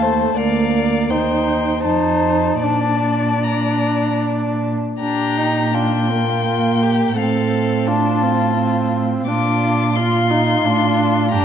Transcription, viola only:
Already playing: A3
0.37 A#3
1.10 D#4
1.84 D#4
2.63 D4
3.44 D4
5.01 D4
5.37 D#4
5.74 D4
6.11 A#3
7.18 C4
7.87 D4
8.23 C4
8.58 C4
9.27 D4
9.97 F4
10.30 D#4
10.64 D4
11.32 D4

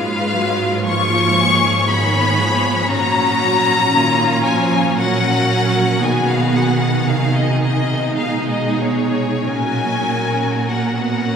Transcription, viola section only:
Already playing: G#3
0.30 F#3
0.85 F3 A#3
1.88 D#3 B3
2.38 F3
2.91 F#3 C#4
3.92 D#3
4.44 F3
4.97 F#3 C#4
5.49 F#3
6.00 D#3 B3
7.07 D#4
8.16 G#3
9.44 F#3 C#4
10.68 A#3
10.98 B3
11.27 C#4

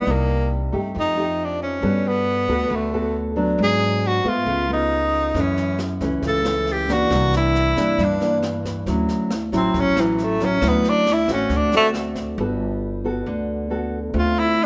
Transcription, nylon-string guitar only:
Already playing: G3 A#3 D#4
0.07 C3
0.72 A3 D#4 G4
0.95 F3
1.17 A3 D#4 G4
1.82 G3 B3 F#4 A4
2.48 B3 F#4 A4
2.70 D3
2.93 B3 F#4 A4
3.36 F#3 B3 D4
3.58 G#2
4.24 A3 B3 F4
4.46 C#3
4.69 A3 B3 F4
5.35 F#2 E3 A3 C#4
6.01 E3 A3 C#4
6.23 C#3
6.45 E3 A3 C#4
6.89 E3 A#3 D4
7.11 C3
7.76 E3 A#3 D4
7.98 G2
8.21 E3 A#3 D4
8.87 D3 F#3 C#4 E4
9.53 F#3 C#4 E4
9.74 A2
9.97 F#3 C#4 E4
10.41 F#3 C#4 E4
10.62 D3 F#3 C#4 E4
11.29 A3 C4 F#4
11.51 D3
11.73 A3 C4 F#4
12.40 G3 B3 F#4 A4
13.04 B3 F#4 A4
13.26 D3
13.70 B3 F#4 A4
14.14 D3 A3 C4 F4

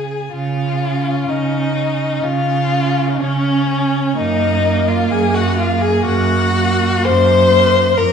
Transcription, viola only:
0.81 C#4
1.76 C#4
2.72 C#4
3.70 C#4
4.18 A#3
4.65 A#3
5.58 A#3
6.54 A#3
7.53 A#3

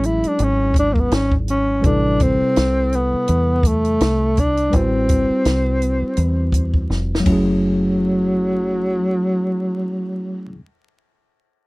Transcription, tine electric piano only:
Already playing: F#3 G#3 C#4 E4 G#4
1.81 C3 G3 B4
1.86 E4 A4
4.70 G3 C4 B4
4.75 E4 F#4
7.20 F#3 A3
7.26 C#4 E4
7.32 G#4

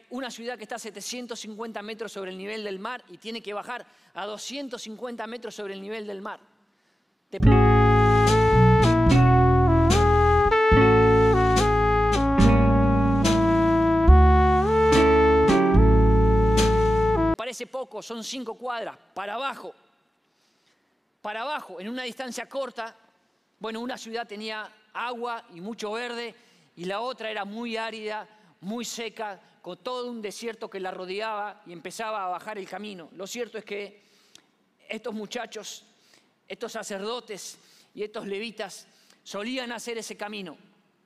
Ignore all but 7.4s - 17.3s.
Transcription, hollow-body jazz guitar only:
7.47 C#4
7.52 F#4
9.11 C#4 F#4
10.77 C#4
10.81 F#4
12.38 G3
12.44 A#3
12.49 C#4
14.92 D3 C#4
14.97 E4
15.48 F#3 C#4 E4

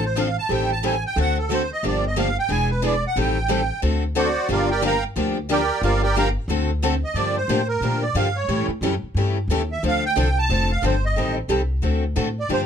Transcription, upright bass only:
Already playing: A1
0.49 A1
1.16 D2
1.83 G1
2.49 E1
3.16 A1
3.83 D2
4.49 G1
5.16 D2
5.82 G1
6.48 D2
7.14 G2
7.48 A2
7.81 A#2
8.14 G2
8.48 A2
8.68 muted upright bass stroke
8.81 F#2
9.02 muted upright bass stroke
9.14 G2
9.48 D#2
9.83 D2
10.16 C2
10.49 F1
10.82 G1
11.17 A1
11.48 C2
11.82 D2
12.17 A2
12.49 G2

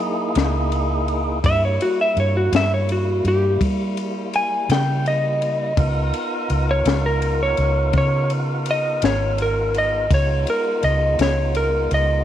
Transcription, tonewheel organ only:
Already playing: A#3 D#4 E4 G#4
1.44 G3 A#3 E4
5.78 B3 D#4 F4 A#4
10.10 G#3 B3 D#4 F4

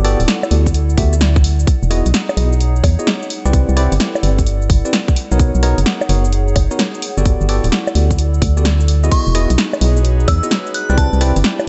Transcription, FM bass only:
Already playing: G1
0.20 D1
0.51 D2
0.98 D2
1.83 E1
2.06 B1
2.37 B1
2.84 E2
3.46 C2
3.69 C2
3.92 G1
4.23 G1
4.70 G1
5.32 B1
5.55 B1
5.78 F#1
6.09 F#1
6.56 F#1
7.18 G1
7.41 G1
7.64 D1
7.95 D2
8.42 D2
9.27 E1
9.50 B1
9.81 B1
10.28 E2
10.90 C2
11.13 C2
11.36 G1

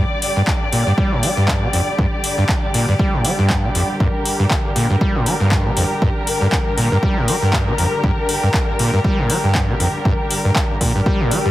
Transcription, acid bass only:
0.36 G2
0.72 A#2
0.87 G2
0.98 G3
1.12 A2
1.23 G3
1.37 G2
1.62 C3
1.73 F2
1.99 G2
2.38 G2
2.74 A#2
2.88 G2
2.99 G3
3.14 A2
3.25 G3
3.39 G2
3.64 C3
3.75 F2
4.00 G2
4.40 G2
4.76 A#2
4.90 G2
5.01 G3
5.15 A2
5.26 G3
5.40 G2
5.66 C3
5.77 F2
6.02 G2
6.41 G2
6.78 A#2
6.92 G2
7.03 G3
7.17 A2
7.28 G3
7.42 G2
7.67 C3
7.78 F2
8.04 G2
8.43 G2
8.79 A#2
8.93 G2
9.04 G3
9.19 A2
9.30 G3
9.44 G2
9.69 C3
9.80 F2
10.05 G2
10.45 G2
10.81 A#2
10.95 G2
11.06 G3
11.20 A2
11.31 G3
11.46 G2

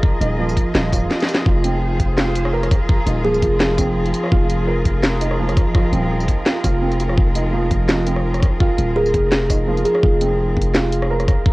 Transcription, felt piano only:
Already playing: F3 D#4 F4 A#4
0.21 D#4
0.39 F3
0.75 F4
0.92 F4
1.46 F4
1.64 C4
2.17 F4
2.53 A#4
3.07 D#4
3.25 F3
3.60 F4
3.78 C4
4.32 F4
4.67 A#4
5.21 D#4
5.39 F3
5.75 F4
5.93 C4
6.46 F4
6.64 F4
6.82 C4
6.99 F4
7.35 D#4
7.53 F3
7.89 F4
8.07 C4
8.60 F4
8.96 A#4
9.50 D#4
9.67 F3
10.03 F4
10.21 C4
10.75 F4
11.11 A#4

